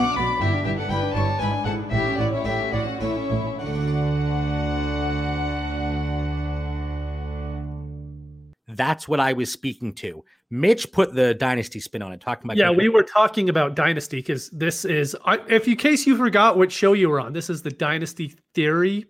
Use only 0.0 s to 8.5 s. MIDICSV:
0, 0, Header, 1, 8, 480
1, 0, Start_track
1, 0, Key_signature, 2, "major"
1, 0, Tempo, 491400
1, 399, Time_signature, 3, 2, 24, 8
1, 1366, Tempo, 538117
1, 2806, Tempo, 607287
1, 7169, End_track
2, 0, Start_track
2, 0, Title_t, "Violin section"
2, 0, Program_c, 0, 48
2, 0, Note_on_c, 0, 90, 119
2, 153, Note_on_c, 0, 86, 120
2, 164, Note_off_c, 0, 90, 0
2, 394, Note_off_c, 0, 86, 0
2, 399, Note_on_c, 0, 79, 107
2, 477, Note_off_c, 0, 79, 0
2, 636, Note_on_c, 0, 79, 100
2, 684, Note_off_c, 0, 79, 0
2, 768, Note_on_c, 0, 81, 97
2, 878, Note_on_c, 0, 83, 109
2, 880, Note_off_c, 0, 81, 0
2, 956, Note_off_c, 0, 83, 0
2, 1131, Note_on_c, 0, 85, 110
2, 1209, Note_off_c, 0, 85, 0
2, 1385, Note_on_c, 0, 83, 116
2, 1456, Note_off_c, 0, 83, 0
2, 1608, Note_on_c, 0, 81, 101
2, 1679, Note_off_c, 0, 81, 0
2, 1838, Note_on_c, 0, 79, 109
2, 2064, Note_off_c, 0, 79, 0
2, 2079, Note_on_c, 0, 78, 94
2, 2124, Note_off_c, 0, 78, 0
2, 2201, Note_on_c, 0, 76, 91
2, 2312, Note_off_c, 0, 76, 0
2, 2314, Note_on_c, 0, 79, 115
2, 2386, Note_off_c, 0, 79, 0
2, 2557, Note_on_c, 0, 78, 105
2, 2804, Note_off_c, 0, 78, 0
2, 2811, Note_on_c, 0, 76, 90
2, 3273, Note_off_c, 0, 76, 0
2, 3280, Note_on_c, 0, 78, 100
2, 6365, Note_off_c, 0, 78, 0
2, 7169, End_track
3, 0, Start_track
3, 0, Title_t, "Violin"
3, 0, Program_c, 1, 40
3, 0, Note_on_c, 1, 86, 107
3, 160, Note_on_c, 1, 83, 102
3, 175, Note_off_c, 1, 86, 0
3, 403, Note_on_c, 1, 76, 96
3, 417, Note_off_c, 1, 83, 0
3, 639, Note_off_c, 1, 76, 0
3, 646, Note_on_c, 1, 76, 85
3, 692, Note_off_c, 1, 76, 0
3, 765, Note_on_c, 1, 78, 88
3, 876, Note_on_c, 1, 79, 105
3, 891, Note_off_c, 1, 78, 0
3, 1105, Note_off_c, 1, 79, 0
3, 1111, Note_on_c, 1, 81, 99
3, 1361, Note_on_c, 1, 80, 100
3, 1375, Note_off_c, 1, 81, 0
3, 1586, Note_off_c, 1, 80, 0
3, 1592, Note_on_c, 1, 78, 92
3, 1663, Note_off_c, 1, 78, 0
3, 1820, Note_on_c, 1, 76, 90
3, 2055, Note_off_c, 1, 76, 0
3, 2063, Note_on_c, 1, 74, 92
3, 2181, Note_off_c, 1, 74, 0
3, 2194, Note_on_c, 1, 73, 82
3, 2308, Note_on_c, 1, 76, 89
3, 2321, Note_off_c, 1, 73, 0
3, 2547, Note_off_c, 1, 76, 0
3, 2552, Note_on_c, 1, 74, 83
3, 2624, Note_off_c, 1, 74, 0
3, 2802, Note_on_c, 1, 73, 85
3, 3268, Note_off_c, 1, 73, 0
3, 3279, Note_on_c, 1, 78, 84
3, 6364, Note_off_c, 1, 78, 0
3, 7169, End_track
4, 0, Start_track
4, 0, Title_t, "Violin section"
4, 0, Program_c, 2, 48
4, 0, Note_on_c, 2, 78, 107
4, 153, Note_on_c, 2, 74, 93
4, 157, Note_off_c, 2, 78, 0
4, 389, Note_off_c, 2, 74, 0
4, 403, Note_on_c, 2, 67, 97
4, 624, Note_off_c, 2, 67, 0
4, 636, Note_on_c, 2, 67, 88
4, 754, Note_off_c, 2, 67, 0
4, 754, Note_on_c, 2, 69, 81
4, 861, Note_on_c, 2, 71, 97
4, 873, Note_off_c, 2, 69, 0
4, 1107, Note_off_c, 2, 71, 0
4, 1116, Note_on_c, 2, 73, 90
4, 1357, Note_on_c, 2, 71, 93
4, 1365, Note_off_c, 2, 73, 0
4, 1429, Note_off_c, 2, 71, 0
4, 1592, Note_on_c, 2, 69, 87
4, 1663, Note_off_c, 2, 69, 0
4, 1827, Note_on_c, 2, 67, 95
4, 2059, Note_off_c, 2, 67, 0
4, 2066, Note_on_c, 2, 66, 89
4, 2185, Note_off_c, 2, 66, 0
4, 2186, Note_on_c, 2, 64, 82
4, 2303, Note_on_c, 2, 67, 93
4, 2304, Note_off_c, 2, 64, 0
4, 2547, Note_on_c, 2, 66, 85
4, 2552, Note_off_c, 2, 67, 0
4, 2799, Note_off_c, 2, 66, 0
4, 2806, Note_on_c, 2, 64, 84
4, 3272, Note_on_c, 2, 66, 76
4, 3279, Note_off_c, 2, 64, 0
4, 6357, Note_off_c, 2, 66, 0
4, 7169, End_track
5, 0, Start_track
5, 0, Title_t, "Viola section"
5, 0, Program_c, 3, 48
5, 46, Note_on_c, 3, 62, 68
5, 163, Note_off_c, 3, 62, 0
5, 166, Note_on_c, 3, 59, 72
5, 282, Note_off_c, 3, 59, 0
5, 289, Note_on_c, 3, 62, 63
5, 394, Note_on_c, 3, 64, 80
5, 403, Note_off_c, 3, 62, 0
5, 506, Note_off_c, 3, 64, 0
5, 523, Note_on_c, 3, 62, 64
5, 637, Note_on_c, 3, 64, 66
5, 639, Note_off_c, 3, 62, 0
5, 756, Note_off_c, 3, 64, 0
5, 763, Note_on_c, 3, 62, 72
5, 879, Note_on_c, 3, 64, 73
5, 880, Note_off_c, 3, 62, 0
5, 990, Note_off_c, 3, 64, 0
5, 1004, Note_on_c, 3, 62, 63
5, 1123, Note_off_c, 3, 62, 0
5, 1133, Note_on_c, 3, 64, 72
5, 1249, Note_off_c, 3, 64, 0
5, 1254, Note_on_c, 3, 62, 65
5, 1372, Note_off_c, 3, 62, 0
5, 1379, Note_on_c, 3, 64, 70
5, 1480, Note_off_c, 3, 64, 0
5, 1491, Note_on_c, 3, 62, 64
5, 1600, Note_off_c, 3, 62, 0
5, 1602, Note_on_c, 3, 64, 63
5, 1714, Note_off_c, 3, 64, 0
5, 1722, Note_on_c, 3, 62, 65
5, 1833, Note_off_c, 3, 62, 0
5, 1847, Note_on_c, 3, 64, 76
5, 1947, Note_off_c, 3, 64, 0
5, 1955, Note_on_c, 3, 61, 69
5, 2069, Note_off_c, 3, 61, 0
5, 2077, Note_on_c, 3, 64, 69
5, 2190, Note_off_c, 3, 64, 0
5, 2199, Note_on_c, 3, 61, 64
5, 2313, Note_off_c, 3, 61, 0
5, 2320, Note_on_c, 3, 64, 67
5, 2428, Note_off_c, 3, 64, 0
5, 2452, Note_on_c, 3, 61, 62
5, 2561, Note_on_c, 3, 64, 68
5, 2565, Note_off_c, 3, 61, 0
5, 2683, Note_off_c, 3, 64, 0
5, 2686, Note_on_c, 3, 61, 59
5, 2799, Note_on_c, 3, 64, 70
5, 2810, Note_off_c, 3, 61, 0
5, 2910, Note_off_c, 3, 64, 0
5, 2925, Note_on_c, 3, 61, 63
5, 3042, Note_off_c, 3, 61, 0
5, 3046, Note_on_c, 3, 64, 66
5, 3159, Note_on_c, 3, 61, 59
5, 3163, Note_off_c, 3, 64, 0
5, 3280, Note_off_c, 3, 61, 0
5, 3284, Note_on_c, 3, 62, 74
5, 6369, Note_off_c, 3, 62, 0
5, 7169, End_track
6, 0, Start_track
6, 0, Title_t, "Harpsichord"
6, 0, Program_c, 4, 6
6, 0, Note_on_c, 4, 47, 76
6, 0, Note_on_c, 4, 59, 60
6, 0, Note_on_c, 4, 62, 57
6, 0, Note_on_c, 4, 66, 62
6, 142, Note_off_c, 4, 47, 0
6, 168, Note_on_c, 4, 47, 64
6, 272, Note_off_c, 4, 59, 0
6, 275, Note_off_c, 4, 62, 0
6, 276, Note_off_c, 4, 66, 0
6, 378, Note_off_c, 4, 47, 0
6, 406, Note_on_c, 4, 43, 68
6, 617, Note_off_c, 4, 43, 0
6, 640, Note_on_c, 4, 43, 73
6, 854, Note_off_c, 4, 43, 0
6, 876, Note_on_c, 4, 43, 72
6, 881, Note_on_c, 4, 59, 59
6, 884, Note_on_c, 4, 62, 58
6, 885, Note_on_c, 4, 64, 63
6, 1095, Note_off_c, 4, 43, 0
6, 1120, Note_on_c, 4, 43, 71
6, 1233, Note_off_c, 4, 59, 0
6, 1234, Note_off_c, 4, 62, 0
6, 1235, Note_off_c, 4, 64, 0
6, 1342, Note_off_c, 4, 43, 0
6, 1355, Note_on_c, 4, 44, 70
6, 1360, Note_on_c, 4, 59, 58
6, 1365, Note_on_c, 4, 62, 61
6, 1370, Note_on_c, 4, 64, 60
6, 1566, Note_off_c, 4, 44, 0
6, 1587, Note_on_c, 4, 44, 72
6, 1788, Note_off_c, 4, 59, 0
6, 1790, Note_off_c, 4, 62, 0
6, 1793, Note_off_c, 4, 64, 0
6, 1799, Note_off_c, 4, 44, 0
6, 1825, Note_on_c, 4, 45, 64
6, 2039, Note_off_c, 4, 45, 0
6, 2058, Note_on_c, 4, 45, 71
6, 2278, Note_off_c, 4, 45, 0
6, 2297, Note_on_c, 4, 57, 60
6, 2301, Note_on_c, 4, 45, 69
6, 2305, Note_on_c, 4, 61, 58
6, 2306, Note_on_c, 4, 64, 66
6, 2526, Note_off_c, 4, 45, 0
6, 2544, Note_on_c, 4, 45, 63
6, 2662, Note_off_c, 4, 57, 0
6, 2667, Note_off_c, 4, 61, 0
6, 2667, Note_off_c, 4, 64, 0
6, 2777, Note_off_c, 4, 45, 0
6, 2800, Note_on_c, 4, 45, 69
6, 2801, Note_on_c, 4, 57, 57
6, 2803, Note_on_c, 4, 61, 57
6, 2808, Note_on_c, 4, 64, 60
6, 3014, Note_off_c, 4, 45, 0
6, 3034, Note_on_c, 4, 45, 61
6, 3144, Note_off_c, 4, 57, 0
6, 3145, Note_off_c, 4, 61, 0
6, 3148, Note_off_c, 4, 64, 0
6, 3253, Note_off_c, 4, 45, 0
6, 3266, Note_on_c, 4, 50, 58
6, 3320, Note_on_c, 4, 57, 64
6, 3375, Note_on_c, 4, 62, 56
6, 3432, Note_on_c, 4, 66, 57
6, 3487, Note_on_c, 4, 74, 58
6, 6351, Note_off_c, 4, 50, 0
6, 6405, Note_off_c, 4, 57, 0
6, 6459, Note_off_c, 4, 62, 0
6, 6517, Note_off_c, 4, 66, 0
6, 6572, Note_off_c, 4, 74, 0
6, 7169, End_track
7, 0, Start_track
7, 0, Title_t, "Cello section"
7, 0, Program_c, 5, 48
7, 172, Note_on_c, 5, 47, 81
7, 250, Note_off_c, 5, 47, 0
7, 399, Note_on_c, 5, 43, 90
7, 478, Note_off_c, 5, 43, 0
7, 637, Note_on_c, 5, 43, 76
7, 715, Note_off_c, 5, 43, 0
7, 876, Note_on_c, 5, 43, 79
7, 954, Note_off_c, 5, 43, 0
7, 1128, Note_on_c, 5, 43, 80
7, 1206, Note_off_c, 5, 43, 0
7, 1373, Note_on_c, 5, 44, 82
7, 1445, Note_off_c, 5, 44, 0
7, 1594, Note_on_c, 5, 44, 84
7, 1665, Note_off_c, 5, 44, 0
7, 1834, Note_on_c, 5, 45, 86
7, 1906, Note_off_c, 5, 45, 0
7, 2067, Note_on_c, 5, 45, 78
7, 2139, Note_off_c, 5, 45, 0
7, 2309, Note_on_c, 5, 45, 76
7, 2380, Note_off_c, 5, 45, 0
7, 2557, Note_on_c, 5, 45, 76
7, 2628, Note_off_c, 5, 45, 0
7, 2814, Note_on_c, 5, 45, 78
7, 2877, Note_off_c, 5, 45, 0
7, 3044, Note_on_c, 5, 45, 76
7, 3107, Note_off_c, 5, 45, 0
7, 3285, Note_on_c, 5, 50, 77
7, 6370, Note_off_c, 5, 50, 0
7, 7169, End_track
8, 0, Start_track
8, 0, Title_t, "Double bass section"
8, 0, Program_c, 6, 48
8, 159, Note_on_c, 6, 35, 84
8, 237, Note_off_c, 6, 35, 0
8, 393, Note_on_c, 6, 31, 88
8, 472, Note_off_c, 6, 31, 0
8, 634, Note_on_c, 6, 31, 76
8, 712, Note_off_c, 6, 31, 0
8, 876, Note_on_c, 6, 31, 82
8, 955, Note_off_c, 6, 31, 0
8, 1117, Note_on_c, 6, 31, 78
8, 1195, Note_off_c, 6, 31, 0
8, 1363, Note_on_c, 6, 32, 76
8, 1435, Note_off_c, 6, 32, 0
8, 1595, Note_on_c, 6, 32, 83
8, 1666, Note_off_c, 6, 32, 0
8, 1831, Note_on_c, 6, 33, 83
8, 1903, Note_off_c, 6, 33, 0
8, 2066, Note_on_c, 6, 33, 80
8, 2137, Note_off_c, 6, 33, 0
8, 2306, Note_on_c, 6, 33, 78
8, 2377, Note_off_c, 6, 33, 0
8, 2550, Note_on_c, 6, 33, 76
8, 2622, Note_off_c, 6, 33, 0
8, 2803, Note_on_c, 6, 33, 73
8, 2866, Note_off_c, 6, 33, 0
8, 3036, Note_on_c, 6, 33, 81
8, 3099, Note_off_c, 6, 33, 0
8, 3274, Note_on_c, 6, 38, 80
8, 6359, Note_off_c, 6, 38, 0
8, 7169, End_track
0, 0, End_of_file